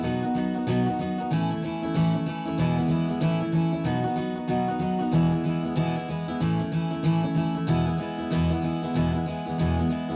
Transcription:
X:1
M:4/4
L:1/8
Q:"Swing" 1/4=189
K:E
V:1 name="Steel-string acoustic guitar"
[B,,F,B,DF] [B,DF] [F,B,DF] [B,DF] [B,,F,B,DF] [B,DF] [F,B,DF] [B,DF] | [A,,E,A,CE] [A,CE] [E,A,CE] [A,CE] [A,,E,A,CE] [A,CE] [E,A,CE] [A,CE] | [E,,B,,E,G,B,E] [E,G,B,E] [E,G,B,E] [E,G,B,E] [A,,E,A,CE] [A,CE] [E,A,CE] [A,CE] | [B,,F,B,DF] [B,DF] [F,B,DF] [B,DF] [B,,F,B,DF] [B,DF] [F,B,DF] [B,DF] |
[E,,B,,E,G,B,E] [E,G,B,E] [E,G,B,E] [E,G,B,E] [E,,B,,E,G,B,E] [E,G,B,E] [E,G,B,E] [E,G,B,E] | [A,,E,A,CE] [A,CE] [E,A,CE] [A,CE] [A,,E,A,CE] [A,CE] [E,A,CE] [A,CE] | [E,,B,,E,G,B,E] [E,G,B,E] [E,G,B,E] [E,G,B,E] [E,,B,,E,G,B,E] [E,G,B,E] [E,G,B,E] [E,G,B,E] | [E,,B,,E,G,B,E] [E,G,B,E] [E,G,B,E] [E,G,B,E] [E,,B,,E,G,B,E] [E,G,B,E] [E,G,B,E] [E,G,B,E] |]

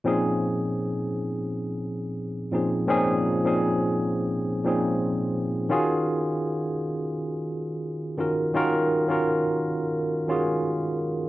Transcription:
X:1
M:4/4
L:1/16
Q:"Swing 16ths" 1/4=85
K:Bbm
V:1 name="Tine electric piano"
[B,,F,CDEA]4- [B,,F,CDEA] z8 z [B,,F,CDEA] z | [B,,F,CDEA]2 z [B,,F,CDEA]4- [B,,F,CDEA] z2 [B,,F,CDEA]4 z2 | [E,DFGA]4- [E,DFGA] z8 z [E,DFGB] z | [E,DFGB]2 z [E,DFGB]4- [E,DFGB] z2 [E,DFGA]4 z2 |]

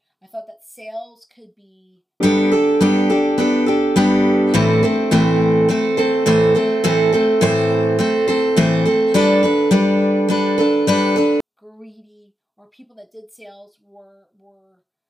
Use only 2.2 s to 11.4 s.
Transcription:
X:1
M:4/4
L:1/8
Q:"Swing 16ths" 1/4=104
K:Ador
V:1 name="Steel-string acoustic guitar"
[G,B,DGA] [DGA] [G,B,DGA] [DGA] [B,DGA] [DGA] [G,B,DGA]2 | [A,,E,A,CAc] [A,CAc] [A,,E,A,CAc]2 [A,CAc] [A,CAc] [A,,E,A,CAc] [A,CAc] | [A,,E,A,CAc] [A,CAc] [A,,E,A,CAc]2 [A,CAc] [A,CAc] [A,,E,A,CAc] [A,CAc] | [G,DAB] [DAB] [G,DAB]2 [G,DAB] [DAB] [G,DAB] [DAB] |]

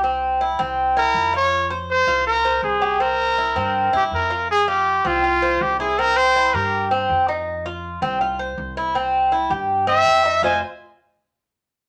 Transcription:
X:1
M:4/4
L:1/8
Q:1/4=162
K:Fm
V:1 name="Trumpet"
z4 z B2 d- | d z c2 B2 A2 | B4- B G B2 | A G2 F3 G A |
B c2 B2 z3 | z8 | z4 z =e3 | a z6 z |]
V:2 name="Cuban tres"
C2 =E C2 E2 F- | F c2 F2 c2 G | C2 =E C2 E2 F | z F2 C F c2 =E |
C2 =E G2 C2 _E- | E F2 C F c2 =E | C2 =E G2 C2 _E | [Fce] z6 z |]
V:3 name="Upright bass" clef=bass
C,,3 C,,3 F,,2- | F,,3 C,,3 C,,2- | C,,3 G,,2 G,, F,,2- | F,,3 C,,3 C,,2- |
C,,3 G,,3 F,,2- | F,,3 C,,3 C,,2- | C,,3 G,,3 F,,2 | F,,, z6 z |]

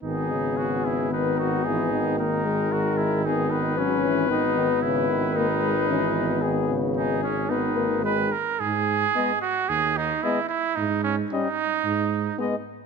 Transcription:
X:1
M:4/4
L:1/8
Q:1/4=112
K:G#m
V:1 name="Trumpet"
G4 B F G2 | A4 G B3- | B2 B6 | G z G2 B2 B z |
z2 d2 z2 d2 | z2 d2 z2 d2 |]
V:2 name="Trumpet"
D2 F E D4 | D2 F E D2 C2 | D2 E2 D4- | D z D C D2 B A |
G3 F G D E E | D C D4 z2 |]
V:3 name="French horn"
B,8 | A, G,3 B,2 C2 | B,4 A, G, C B,- | B,3 z B, A, G, z |
z2 B,2 z2 B,2 | z2 C2 z2 B,2 |]
V:4 name="Trombone" clef=bass
D, C,3 D,2 E, D,- | D,2 D,4 F, E, | D, D, C, D,3 E,2 | D, C,2 z D,2 D, z |
z2 G,2 z2 G,2 | z2 =G,2 z2 ^G,2 |]
V:5 name="Tuba" clef=bass
G,,,8- | G,,,8 | G,,,8- | G,,,6- G,,, z |
G,,2 z2 D,,2 z2 | G,,2 z2 G,,2 z2 |]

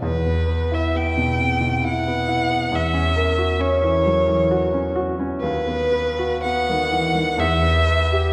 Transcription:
X:1
M:3/4
L:1/16
Q:1/4=66
K:Em
V:1 name="Violin"
B3 e g4 f4 | e4 ^c6 z2 | B4 f4 e4 |]
V:2 name="Grand piano"
E,, B, B E B, B,, C, B,, E B, E B, | E,, ^C ^A F C E, F, E, F C F C | ^D,, B, B F B, ^D, E, D, E,, B, B G |]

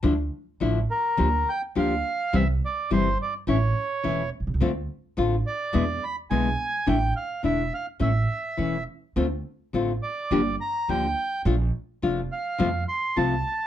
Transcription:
X:1
M:4/4
L:1/16
Q:1/4=105
K:Dm
V:1 name="Bandoneon"
z6 B4 g2 f4 | e2 d2 c2 d2 ^c6 z2 | z6 d4 =b2 ^g4 | g2 f2 e2 f2 e6 z2 |
z6 d4 b2 g4 | z6 f4 c'2 a4 |]
V:2 name="Nylon-string guitar"
[D,F,A,DE]2 z2 [D,F,A,DE]2 z2 [D,F,B,DG]2 z2 [D,F,B,DG]2 z2 | [C,E,G,CE]2 z2 [C,E,G,CE]2 z2 [E,A,^CE]2 z2 [E,A,CE]2 z2 | [D,A,CF]2 z2 [D,A,CF]2 z2 [=B,,D,^G,=B,E]2 z2 [B,,D,G,B,E]2 z2 | [D,A,DE]2 z2 [D,A,DE]2 z2 [E,A,^CE]2 z2 [E,A,CE]2 z2 |
[D,A,CF]2 z2 [D,A,CF]2 z2 [D,F,B,DG]2 z2 [D,F,B,DG]2 z2 | [F,A,DF]2 z2 [F,A,DF]2 z2 [C,F,A,CF]2 z2 [C,F,A,CF]2 z2 |]
V:3 name="Upright bass" clef=bass
D,,3/2 z2 z/2 A,,,3/2 z2 z/2 D,,3/2 z2 z/2 D,,3/2 z2 z/2 | C,,3/2 z2 z/2 G,,,3/2 z2 z/2 A,,,3/2 z2 z/2 E,,,3/2 z =B,,,/2 C,,/2 ^C,,/2 | D,,3/2 z2 z/2 A,,,3/2 z2 z/2 E,,3/2 z2 z/2 =B,,,3/2 z2 z/2 | A,,,3/2 z2 z/2 E,,,3/2 z2 z/2 A,,,3/2 z2 z/2 E,,,3/2 z2 z/2 |
D,,3/2 z2 z/2 A,,,3/2 z2 z/2 G,,,3/2 z2 z/2 D,,3/2 z2 z/2 | B,,,3/2 z2 z/2 F,,,3/2 z2 z/2 F,,3/2 z2 z/2 C,,3/2 z2 z/2 |]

